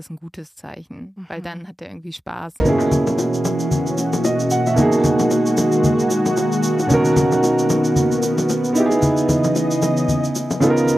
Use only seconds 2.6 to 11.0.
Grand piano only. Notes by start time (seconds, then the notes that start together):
2.62 B2 A#3 C#4
2.67 E4 G#4
4.24 D#5
4.51 F#5
4.67 E5
4.74 B2 A#3 D#4
4.79 F#4 G#4
6.87 B2 C#4 D#4
6.92 F#4 A#4
8.73 B3 D#4
8.77 E4 G4
8.86 G#4
10.60 C#3 B3 D#4 F4 A4
10.70 A#4